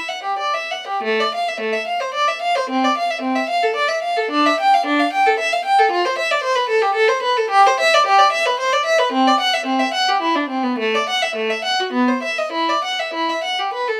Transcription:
0.08 F#5
0.23 G4
0.38 D5
0.54 E5
0.71 F#5
0.87 G4
1.03 A3
1.20 D5
1.35 F5
1.48 E5
1.60 A3
1.73 E5
1.87 F5
2.00 C5
2.14 D5
2.28 E5
2.41 F5
2.55 C5
2.70 C4
2.84 D5
2.97 F5
3.10 E5
3.21 C4
3.35 E5
3.49 F5
3.63 A4
3.75 D5
3.88 E5
4.02 F5
4.17 A4
4.31 D4
4.46 E5
4.60 G5
4.74 F5
4.86 D4
5.00 F5
5.13 G5
5.26 A4
5.39 E5
5.52 F5
5.65 G5
5.79 A4
5.91 F4
6.05 C5
6.18 E5
6.31 D5
6.43 C5
6.55 B4
6.69 A4
6.82 G4
6.95 A4
7.08 C5
7.22 B4
7.37 A4
7.50 G4
7.67 C5
7.80 E5
7.94 D5
8.06 G4
8.19 D5
8.32 E5
8.46 B4
8.59 C5
8.73 D5
8.85 E5
8.99 B4
9.12 C4
9.27 D5
9.40 F#5
9.54 E5
9.66 C4
9.80 E5
9.94 F#5
10.08 G4
10.21 E4
10.35 D4
10.49 C4
10.63 B3
10.79 A3
10.95 D5
11.09 F#5
11.22 E5
11.36 A3
11.50 E5
11.64 F#5
11.80 F#4
11.93 B3
12.08 C5
12.23 E5
12.38 D#5
12.52 E4
12.69 D5
12.84 F#5
12.99 E5
13.14 E4
13.29 E5
13.44 F#5
13.59 G4
13.73 B4
13.88 A4

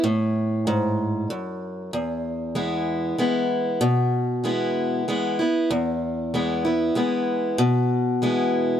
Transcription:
0.04 A2
0.67 G#2
1.30 F#2
1.93 E2
2.55 E3 G#3 B3 E4
3.18 E3 G#3 B3 E4
3.81 B2
4.44 E3 G#3 B3 E4
5.08 E3 G#3 B3 E4
5.39 B3 E4
5.71 E2
6.34 E3 G#3 B3 E4
6.65 B3 E4
6.95 E3 G#3 B3 E4
7.58 B2
8.22 E3 G#3 B3 E4

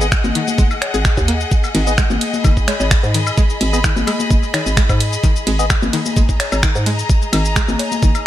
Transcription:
Already playing: G#1 G#4 D#5 F#5
0.01 B3 G#4 D#5, cabasa
0.12 finger snap, kick, cabasa
0.24 G#1, high conga, cabasa
0.35 D#3, closed hi-hat
0.48 high conga, cabasa
0.58 F#1 G#3, kick, cabasa
0.71 cabasa, high woodblock
0.82 finger snap, closed hi-hat, cowbell
0.94 G#1 G#4, cabasa
1.05 finger snap, kick, cabasa
1.17 D#2, kick, cabasa
1.28 A#3, closed hi-hat
1.41 cabasa
1.51 kick, cabasa
1.64 cabasa, high woodblock
1.75 G#1 D#3, closed hi-hat, ride
1.87 B3 G#4 D#5, cabasa
1.98 G#3, finger snap, kick, cabasa
2.10 G#1, high conga, cabasa
2.21 closed hi-hat, ride
2.34 high conga, cabasa
2.42 F#1 D#3 B5, kick, cabasa, high woodblock
2.57 kick, cabasa
2.68 G#3, finger snap, closed hi-hat, ride, cowbell
2.80 G#1, cowbell, cabasa
2.91 finger snap, kick, cabasa
3.03 G#2, cabasa
3.14 D#3, closed hi-hat, ride
3.27 cabasa, high woodblock
3.37 G#3, kick, cabasa
3.50 cabasa
3.61 G#1, closed hi-hat, ride
3.73 B3 G#4 D#5, cabasa
3.84 D#3, finger snap, kick, cabasa
3.96 G#1, high conga, cabasa
4.07 G#3, closed hi-hat, ride, high woodblock
4.20 high conga, cabasa
4.31 F#1, kick, cabasa
4.43 cabasa
4.54 D#3, finger snap, closed hi-hat, ride, cowbell
4.66 G#1, cabasa
4.77 G#3, finger snap, kick, cabasa
4.89 G#2, kick, cabasa, high woodblock
5.00 closed hi-hat, ride
5.13 cabasa
5.23 D#3, kick, cabasa
5.36 cabasa
5.47 G#1 G#3, closed hi-hat, ride
5.59 B3 G#4 D#5, cabasa
5.70 finger snap, kick, cabasa, high woodblock
5.82 G#1, high conga, cabasa
5.93 D#3, closed hi-hat, ride
6.06 high conga, cabasa
6.15 F#1 G#3 A#5, kick, cabasa
6.29 kick, cabasa
6.40 finger snap, closed hi-hat, ride, cowbell
6.52 G#1, cowbell, cabasa, high woodblock
6.63 D#3, finger snap, kick, cabasa
6.75 G#2, cabasa
6.86 G#3, closed hi-hat, ride
6.99 cabasa
7.10 kick, cabasa
7.22 cabasa
7.33 G#1 D#3, closed hi-hat, ride, high woodblock
7.45 cabasa
7.56 G#3, finger snap, kick, cabasa
7.68 G#1, high conga, cabasa
7.79 closed hi-hat, ride, cowbell
7.92 high conga, cabasa
8.03 F#1 D#3, kick, cabasa
8.15 closed hi-hat, cabasa, high woodblock

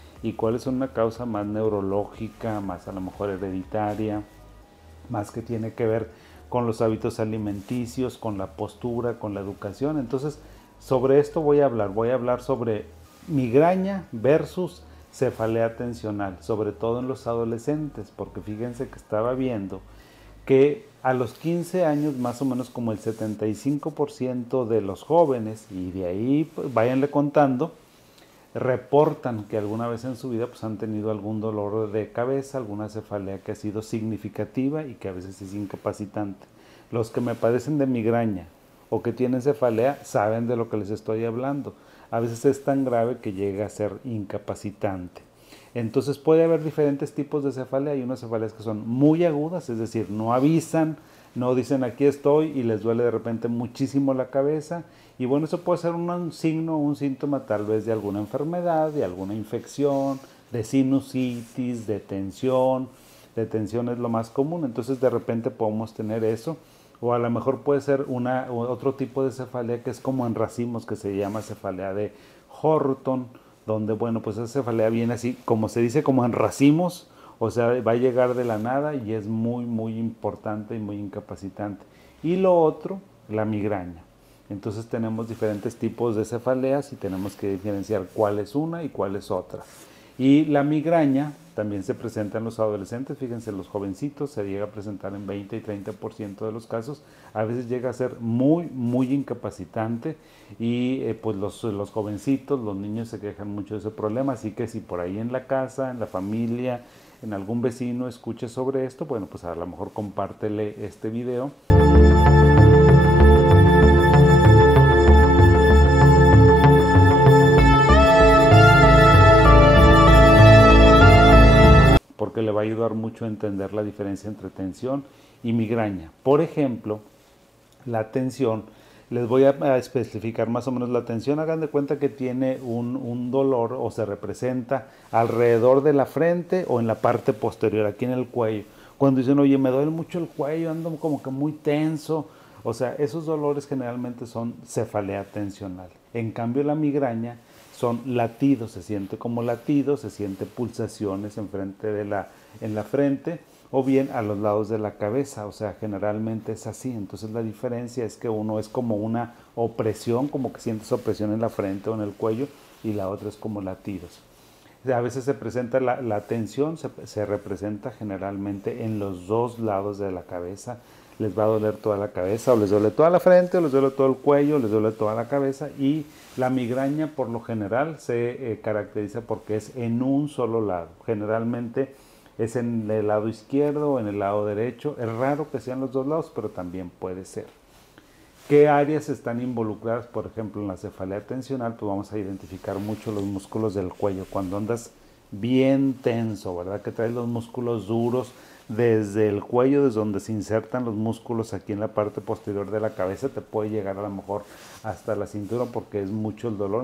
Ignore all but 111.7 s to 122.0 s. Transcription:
Already playing: D2 F3 D4 A4 A5
111.94 D2
112.26 D3
112.57 A2 C#3
112.88 C#3
113.20 D2
113.51 G2
113.82 D2
114.13 D3
114.45 A2
114.76 C#3
115.07 D2
115.38 G2
115.70 D2
116.01 D3
116.32 A2
116.63 D3
116.95 G2
117.26 C#3
117.57 A1 E3 A4
117.89 C#2 E5
118.20 A1
118.51 A2 F5
118.82 A1 E5
119.14 G2
119.45 A1 D5
119.76 C#2
120.07 A1 E5
120.38 A2
120.70 A1
121.01 G2 F5
121.32 A1 G4 E5
121.63 C#2

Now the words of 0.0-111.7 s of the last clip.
y cuáles son una causa más neurológica, más a lo mejor hereditaria, más que tiene que ver con los hábitos alimenticios, con la postura, con la educación. Entonces, sobre esto voy a hablar. Voy a hablar sobre migraña versus cefalea tensional, sobre todo en los adolescentes, porque fíjense que estaba viendo que a los 15 años más o menos como el 75% de los jóvenes, y de ahí pues, váyanle contando, reportan que alguna vez en su vida pues, han tenido algún dolor de cabeza, alguna cefalea que ha sido significativa y que a veces es incapacitante. Los que me padecen de migraña o que tienen cefalea saben de lo que les estoy hablando. A veces es tan grave que llega a ser incapacitante. Entonces puede haber diferentes tipos de cefalea. Hay unas cefaleas que son muy agudas, es decir, no avisan, no dicen aquí estoy y les duele de repente muchísimo la cabeza. Y bueno, eso puede ser un signo, un síntoma tal vez de alguna enfermedad, de alguna infección, de sinusitis, de tensión. De tensión es lo más común, entonces de repente podemos tener eso. O a lo mejor puede ser otro tipo de cefalea que es como en racimos, que se llama cefalea de Horton donde, bueno, pues esa cefalea viene así, como se dice, como en racimos, o sea, va a llegar de la nada y es muy, muy importante y muy incapacitante. Y lo otro, la migraña. Entonces tenemos diferentes tipos de cefaleas y tenemos que diferenciar cuál es una y cuál es otra. Y la migraña también se presenta en los adolescentes, fíjense, los jovencitos se llega a presentar en 20 y 30% de los casos, a veces llega a ser muy, muy incapacitante y eh, pues los, los jovencitos, los niños se quejan mucho de ese problema, así que si por ahí en la casa, en la familia, en algún vecino escuche sobre esto, bueno, pues a lo mejor compártele este video